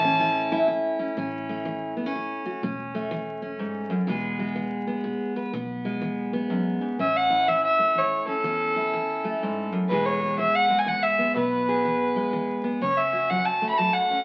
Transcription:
0.00 0.93 A1 loud
0.00 0.18 A2 medium
0.00 0.19 E3 medium
0.00 1.16 A3 medium
0.00 0.51 E4 medium
0.00 0.65 A5 loud
0.04 0.98 C#4 medium
0.21 0.65 E3 medium
0.52 2.45 E4 medium
0.68 1.13 E2 medium
0.99 1.15 C#4 medium
1.17 2.37 A1 medium
1.17 1.62 A2 medium
1.17 1.96 C#4 medium
1.49 2.61 A3 medium
1.65 2.10 E3 medium
1.97 2.06 B3 medium
2.06 2.62 C#4 soft
2.15 2.59 E2 medium
2.46 2.61 F#4 medium
2.63 3.83 E1 medium
2.63 3.08 A2 medium
2.63 3.41 C#4 medium
2.95 4.06 A3 medium
3.11 3.56 E3 medium
3.42 4.06 C#4 medium
3.59 3.89 G#2 medium
3.90 4.07 F#2 medium
4.07 5.28 E1 medium
4.07 4.52 E2 medium
4.07 4.55 E3 medium
4.07 4.39 G#3 medium
4.07 4.87 B3 medium
4.07 5.36 G#4 medium
4.39 5.51 G#3 medium
4.56 5.01 E3 medium
4.87 5.53 B3 medium
5.04 5.49 B2 medium
5.36 5.51 B4 medium
5.53 6.74 B1 medium
5.53 5.98 E2 medium
5.53 6.32 B3 medium
5.85 6.97 G#3 medium
6.01 6.47 E3 medium
6.33 6.99 B3 medium
6.50 6.81 F#2 medium
6.81 6.99 G#2 medium
6.99 8.20 A1 medium
6.99 7.44 A2 medium
6.99 8.26 C#4 medium
6.99 7.17 E5 medium
7.16 7.49 F#5 medium
7.30 8.76 E4 medium
7.48 7.93 E3 medium
7.48 7.63 E5 medium
7.64 7.99 E5 medium
7.79 8.43 A3 medium
7.95 8.41 E3 medium
7.95 8.27 C#5 medium
8.27 8.42 C#4 soft
8.27 9.69 A4 medium
8.44 9.65 E2 medium
8.44 8.89 A2 medium
8.44 9.88 C#4 medium
8.76 9.93 E4 medium
8.93 9.38 E3 medium
9.24 9.88 A3 soft
9.43 9.72 G#2 medium
9.72 9.90 F#2 medium
9.89 11.11 E1 medium
9.89 10.35 E2 medium
9.89 10.39 E3 medium
9.89 10.70 G#3 medium
9.89 11.18 B3 medium
9.89 10.21 G#4 medium
9.89 10.07 B4 medium
10.06 10.38 C#5 medium
10.21 11.34 G#4 medium
10.39 10.84 E3 medium
10.39 10.57 E5 medium
10.55 10.80 F#5 medium
10.70 11.34 G#3 medium
10.78 10.90 G#5 medium
10.86 11.32 E3 medium
10.86 11.04 F#5 medium
11.03 11.36 E5 medium
11.19 11.35 B3 soft
11.36 12.57 B1 medium
11.36 11.81 E2 medium
11.36 12.63 B3 medium
11.36 12.61 B4 medium
11.68 12.81 G#4 medium
11.85 12.30 E3 medium
12.16 12.80 G#3 medium
12.33 12.78 E3 medium
12.64 12.82 B3 soft
12.81 14.03 F#1 medium
12.81 13.27 F#2 medium
12.81 14.10 C#4 medium
12.81 12.99 C#5 medium
12.97 13.31 E5 medium
13.13 14.24 F#4 medium
13.30 13.76 F#3 medium
13.30 13.46 F#5 medium
13.45 13.69 A5 medium
13.62 14.24 A3 medium
13.69 13.79 B5 medium
13.78 14.24 F#3 medium
13.78 13.94 A5 medium
13.93 14.24 F#5 medium
14.11 14.24 C#4 medium

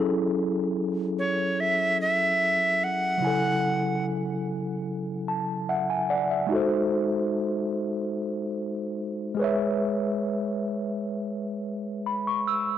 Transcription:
0.00 3.16 F#3 medium
0.00 3.17 C#4 medium
0.00 3.18 E4 medium
0.00 3.20 G#4 medium
0.00 3.21 A4 medium
1.19 1.62 C#5 medium
1.60 2.00 E5 medium
2.01 2.85 E5 loud
2.84 4.06 F#5 loud
3.18 6.46 C#3 medium
3.18 6.45 F#3 medium
3.22 6.47 E4 medium
3.22 5.89 G#5 medium
3.27 6.49 A4 medium
5.28 5.66 A5 medium
5.69 5.89 E5 medium
5.69 6.07 F#5 medium
5.90 6.09 G#5 medium
6.10 6.48 D5 medium
6.10 6.29 F#5 medium
6.31 6.70 E5 medium
6.47 9.33 G#3 medium
6.47 9.34 D#4 medium
6.51 9.35 F#4 medium
6.51 9.36 A4 medium
6.56 9.37 C5 medium
9.35 12.61 G#3 medium
9.35 12.63 G#4 medium
9.39 12.64 B4 medium
9.39 12.65 C#5 medium
9.44 12.66 E5 medium
12.06 12.26 B5 medium
12.27 12.46 C#6 medium
12.47 12.78 E6 medium

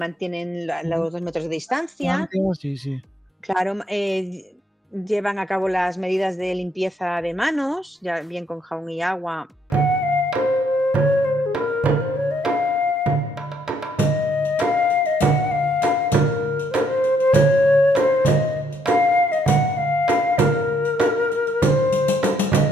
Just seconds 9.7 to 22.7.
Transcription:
9.72 10.04 F#5 medium
9.72 darbuka dum medium
9.72 frame drum medium
10.03 10.33 F5 medium
10.19 darbuka ka soft
10.33 10.63 C5 medium
10.33 darbuka tek medium
10.33 frame drum medium
10.65 10.96 C5 medium
10.80 darbuka ka soft
10.94 11.26 C#5 medium
10.94 darbuka dum medium
10.94 frame drum medium
11.24 11.47 C5 medium
11.24 darbuka ka soft
11.46 11.56 G#4 medium
11.55 11.86 A#4 medium
11.55 darbuka tek medium
11.55 frame drum medium
11.70 darbuka ka soft
11.84 11.93 C5 medium
11.84 darbuka dum medium
11.84 frame drum medium
11.91 12.03 A#4 medium
12.01 12.18 C5 medium
12.16 12.33 C#5 medium
12.31 12.46 D#5 medium
12.31 darbuka ka soft
12.44 13.14 F5 medium
12.44 darbuka tek medium
12.44 frame drum medium
12.76 darbuka ka soft
12.90 darbuka ka soft
13.06 frame drum medium
13.06 darbuka dum medium
13.37 darbuka tek medium
13.52 darbuka ka medium
13.68 darbuka tek medium
13.68 frame drum medium
13.82 darbuka ka medium
13.98 14.63 D#5 medium
13.98 riq medium
13.98 darbuka dum medium
13.98 frame drum medium
14.45 riq soft
14.45 darbuka ka soft
14.59 15.08 F5 loud
14.59 riq soft
14.59 darbuka tek medium
14.59 frame drum medium
14.90 riq soft
14.90 darbuka ka soft
15.05 15.23 D#5 medium
15.05 riq soft
15.20 15.53 F#5 medium
15.20 riq medium
15.20 darbuka dum medium
15.20 frame drum medium
15.51 16.11 F5 medium
15.51 darbuka ka soft
15.82 riq soft
15.82 darbuka tek medium
15.82 frame drum medium
15.98 darbuka ka soft
16.12 16.73 A#4 medium
16.12 riq medium
16.12 darbuka dum medium
16.12 frame drum medium
16.59 riq soft
16.59 darbuka ka soft
16.71 16.82 C5 medium
16.71 riq soft
16.71 darbuka tek medium
16.71 frame drum medium
16.80 16.89 A#4 medium
16.87 17.18 C5 medium
17.04 riq soft
17.04 darbuka ka soft
17.18 17.34 C5 loud
17.18 riq soft
17.33 17.97 C#5 loud
17.33 riq medium
17.33 darbuka dum medium
17.33 frame drum medium
17.65 darbuka ka soft
17.95 18.29 C5 medium
17.95 riq soft
17.95 darbuka tek medium
17.95 frame drum medium
18.10 darbuka ka soft
18.25 18.60 D#5 medium
18.25 riq medium
18.25 darbuka dum medium
18.25 frame drum medium
18.71 riq soft
18.71 darbuka ka soft
18.86 19.33 F5 loud
18.86 riq soft
18.86 darbuka tek medium
18.86 frame drum medium
19.16 darbuka ka soft
19.32 19.47 D#5 medium
19.32 riq soft
19.46 19.69 F#5 loud
19.46 riq medium
19.46 darbuka dum medium
19.46 frame drum medium
19.69 19.79 F#5 medium
19.77 20.40 F5 medium
19.77 darbuka ka soft
20.08 riq soft
20.08 darbuka tek medium
20.08 frame drum medium
20.23 darbuka ka soft
20.38 21.64 A#4 medium
20.38 riq medium
20.38 darbuka dum medium
20.38 frame drum medium
20.85 riq soft
21.00 riq soft
21.00 darbuka tek medium
21.00 frame drum medium
21.31 riq soft
21.31 darbuka ka soft
21.47 riq soft
21.47 darbuka ka soft
21.62 22.30 C5 medium
21.62 riq medium
21.62 darbuka dum medium
21.62 frame drum medium
21.92 riq soft
21.92 darbuka ka soft
22.08 riq medium
22.23 riq medium
22.23 darbuka tek medium
22.23 frame drum medium
22.38 riq medium
22.38 darbuka ka soft
22.52 22.72 D#5 medium
22.52 riq medium
22.52 darbuka dum medium
22.52 frame drum medium

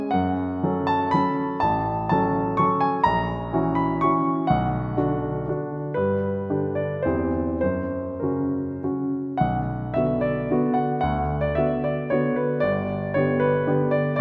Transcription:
0.00 0.12 G#5 medium
0.11 0.63 F#2 medium
0.11 0.89 F#5 medium
0.63 1.10 F#3 medium
0.63 1.10 C#4 medium
0.63 1.10 A4 medium
0.87 1.13 A5 medium
1.11 1.57 F#3 soft
1.11 1.58 C#4 soft
1.11 1.58 A4 soft
1.11 1.60 B5 medium
1.60 2.09 A1 medium
1.60 2.08 A5 medium
2.09 2.55 F#3 medium
2.09 2.56 C#4 soft
2.09 2.56 A4 medium
2.09 2.58 A5 medium
2.57 2.99 F#3 soft
2.57 3.00 C#4 soft
2.57 3.00 A4 medium
2.57 2.80 C#6 medium
2.81 3.03 G#5 medium
3.04 3.50 A#1 medium
3.04 3.77 A#5 medium
3.53 3.98 E3 medium
3.53 3.99 C#4 soft
3.53 3.99 F#4 soft
3.75 4.01 B5 medium
4.01 4.44 E3 soft
4.01 4.45 C#4 soft
4.01 4.45 F#4 soft
4.01 4.47 C#6 medium
4.47 4.96 B1 medium
4.47 5.72 F#5 medium
4.97 5.44 D3 soft
4.97 5.44 D4 medium
4.97 5.44 F#4 medium
5.48 5.92 D3 soft
5.48 5.92 D4 soft
5.48 5.93 F#4 soft
5.94 6.47 G2 medium
5.94 6.76 B4 medium
6.50 7.01 D3 soft
6.50 7.01 D4 soft
6.50 7.01 G4 soft
6.75 7.04 D5 medium
7.03 7.60 E2 soft
7.03 7.57 E3 soft
7.03 7.57 C4 soft
7.03 7.58 G4 soft
7.03 7.59 C5 medium
7.61 8.21 F#2 soft
7.61 8.21 C5 medium
8.20 8.78 C#3 soft
8.20 8.79 C#4 soft
8.20 8.79 F#4 soft
8.20 8.81 A#4 soft
8.83 9.37 C#3 soft
8.83 9.37 C#4 soft
8.83 9.37 F#4 soft
9.37 9.94 B1 medium
9.37 9.94 F#5 medium
9.94 10.47 D3 soft
9.94 10.47 B3 soft
9.94 10.48 F#4 soft
9.94 10.23 E5 medium
10.21 10.75 D5 medium
10.51 10.98 D3 soft
10.51 10.98 B3 soft
10.51 10.98 F#4 medium
10.74 10.99 F#5 medium
11.01 11.54 D2 medium
11.01 11.41 F#5 medium
11.41 11.55 D5 medium
11.55 12.07 D3 soft
11.55 12.07 B3 soft
11.55 12.08 F#4 soft
11.55 11.83 E5 medium
11.84 12.11 D5 medium
12.10 12.59 D3 medium
12.10 12.59 B3 medium
12.10 12.60 F#4 medium
12.10 12.36 C#5 medium
12.36 12.62 B4 medium
12.60 13.14 G1 medium
12.60 13.15 D5 medium
13.14 13.64 D3 soft
13.14 13.65 B3 soft
13.14 13.65 G4 soft
13.14 13.42 C#5 medium
13.40 13.92 B4 medium
13.67 14.13 D3 medium
13.67 14.13 B3 soft
13.67 14.13 G4 medium
13.91 14.15 D5 medium
14.16 14.21 D5 medium

